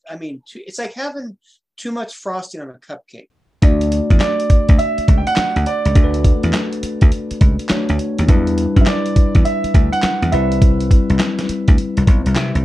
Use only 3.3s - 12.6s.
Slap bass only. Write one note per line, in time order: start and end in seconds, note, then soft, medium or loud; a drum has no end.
3.62 3.99 D2 medium
4.10 4.18 E2 medium
4.50 muted slap bass stroke soft
4.69 4.77 D2 medium
4.98 muted slap bass stroke soft
5.08 5.23 C#2 medium
5.37 muted slap bass stroke soft
5.56 5.64 D2 medium
5.85 5.93 C#2 medium
5.95 6.32 D2 loud
6.43 6.51 E2 medium
6.83 muted slap bass stroke soft
7.02 7.10 D2 medium
7.31 muted slap bass stroke soft
7.41 7.55 C#2 medium
7.71 muted slap bass stroke soft
7.89 7.97 D2 medium
8.19 8.27 D#2 medium
8.28 8.65 E2 loud
8.77 8.84 F#2 medium
9.16 muted slap bass stroke soft
9.35 9.43 E2 medium
9.64 muted slap bass stroke soft
9.74 9.89 D2 medium
10.03 muted slap bass stroke soft
10.22 10.30 E2 medium
10.33 10.92 C2 medium
11.10 11.18 C2 medium
11.49 muted slap bass stroke soft
11.68 11.76 D2 medium
11.97 12.05 C2 medium
12.07 12.22 B1 medium
12.26 12.34 C2 medium
12.36 12.51 C3 loud
12.55 12.63 C2 medium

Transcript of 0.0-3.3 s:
I mean, too, it's like having too much frosting on a cupcake.